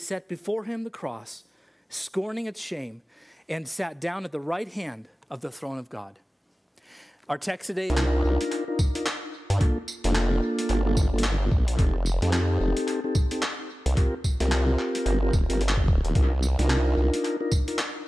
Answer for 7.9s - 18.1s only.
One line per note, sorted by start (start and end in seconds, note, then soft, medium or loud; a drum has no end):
7.90 8.23 C2 loud
7.90 8.64 D4 medium
7.90 8.64 D#4 medium
7.90 8.64 F4 medium
7.90 8.64 A#4 medium
7.97 clap loud
7.97 closed hi-hat medium
8.25 8.38 C2 loud
8.41 closed hi-hat medium
8.52 closed hi-hat medium
8.68 8.81 D4 medium
8.68 8.81 D#4 medium
8.68 8.81 F4 medium
8.68 8.81 A#4 loud
8.79 kick loud
8.79 tambourine medium
8.95 9.08 D4 medium
8.95 9.08 D#4 medium
8.95 9.08 F4 medium
8.95 9.08 A#4 loud
8.95 closed hi-hat medium
9.06 clap loud
9.06 closed hi-hat medium
9.50 9.59 G2 loud
9.50 closed hi-hat medium
9.60 9.78 A#3 medium
9.60 9.78 D4 medium
9.60 9.78 F4 medium
9.60 9.78 A4 medium
9.60 kick loud
9.60 closed hi-hat medium
9.88 tambourine medium
10.04 10.41 F1 loud
10.04 10.82 A#3 medium
10.04 10.82 D4 medium
10.04 10.82 F4 medium
10.04 10.82 A4 loud
10.04 snare soft
10.04 closed hi-hat medium
10.15 clap loud
10.15 closed hi-hat medium
10.59 closed hi-hat medium
10.69 11.11 G1 loud
10.69 closed hi-hat medium
10.86 10.99 A#3 loud
10.86 10.99 D4 medium
10.86 10.99 F4 medium
10.86 10.99 A4 loud
10.97 kick loud
10.97 tambourine medium
11.13 11.50 G1 loud
11.13 11.26 A#3 medium
11.13 11.26 D4 medium
11.13 11.26 F4 medium
11.13 11.26 A4 medium
11.18 closed hi-hat medium
11.24 clap loud
11.24 closed hi-hat medium
11.52 11.77 A#1 loud
11.52 kick loud
11.68 closed hi-hat medium
11.79 12.20 F1 medium
11.79 11.96 C4 medium
11.79 11.96 D#4 medium
11.79 11.97 G4 medium
11.79 11.96 A4 loud
11.79 kick loud
11.79 closed hi-hat medium
12.06 tambourine medium
12.22 12.59 F2 loud
12.22 13.00 C4 medium
12.22 13.00 D#4 medium
12.22 13.00 G4 medium
12.22 13.00 A4 loud
12.22 snare soft
12.22 closed hi-hat medium
12.33 clap loud
12.33 closed hi-hat medium
12.61 12.74 F1 loud
12.77 closed hi-hat medium
12.88 closed hi-hat medium
13.04 13.17 C4 medium
13.04 13.17 D#4 medium
13.04 13.17 G4 medium
13.04 13.17 A4 loud
13.15 kick loud
13.15 tambourine medium
13.31 13.44 C4 medium
13.31 13.44 D#4 medium
13.31 13.44 G4 medium
13.31 13.44 A4 loud
13.31 closed hi-hat medium
13.42 clap loud
13.42 closed hi-hat medium
13.86 13.95 C2 medium
13.86 closed hi-hat medium
13.97 14.15 C4 medium
13.97 14.15 F4 medium
13.97 14.14 G4 medium
13.97 14.14 A#4 medium
13.97 kick loud
13.97 closed hi-hat medium
14.24 kick medium
14.24 tambourine medium
14.40 14.77 C2 loud
14.40 15.19 C4 medium
14.40 15.18 F4 medium
14.40 15.19 G4 medium
14.40 15.19 A#4 loud
14.40 snare soft
14.40 closed hi-hat medium
14.52 clap loud
14.52 closed hi-hat medium
14.79 clap soft
14.95 closed hi-hat medium
15.06 15.32 G1 loud
15.06 closed hi-hat medium
15.22 15.35 C4 loud
15.22 15.35 F4 medium
15.22 15.35 G4 medium
15.22 15.35 A#4 loud
15.33 15.47 D#1 loud
15.33 kick loud
15.33 tambourine medium
15.49 16.02 G1 loud
15.49 15.62 C4 medium
15.49 15.62 F4 medium
15.49 15.62 G4 medium
15.49 15.62 A#4 medium
15.49 closed hi-hat medium
15.61 closed hi-hat medium
15.69 clap loud
15.77 kick medium
15.88 kick loud
16.04 16.14 D#1 medium
16.04 closed hi-hat medium
16.15 16.56 C2 medium
16.15 16.33 D4 medium
16.15 16.33 D#4 medium
16.15 16.33 F4 medium
16.15 16.33 A#4 medium
16.15 kick loud
16.15 closed hi-hat medium
16.43 tambourine medium
16.59 16.95 C2 loud
16.59 17.37 D4 medium
16.59 17.37 D#4 medium
16.59 17.37 F4 medium
16.59 17.37 A#4 medium
16.59 snare soft
16.59 closed hi-hat medium
16.70 clap loud
16.70 closed hi-hat medium
16.97 17.11 C2 loud
17.14 closed hi-hat medium
17.24 closed hi-hat medium
17.41 17.53 D4 medium
17.41 17.53 D#4 medium
17.41 17.53 F4 medium
17.41 17.53 A#4 loud
17.52 kick loud
17.52 tambourine medium
17.68 17.81 D4 medium
17.68 17.81 D#4 medium
17.68 17.81 F4 medium
17.68 17.81 A#4 loud
17.68 closed hi-hat medium
17.79 clap loud
17.79 closed hi-hat medium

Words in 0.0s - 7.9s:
set before him the cross scorning its shame, and sat down at the right hand of the throne of God. Our text today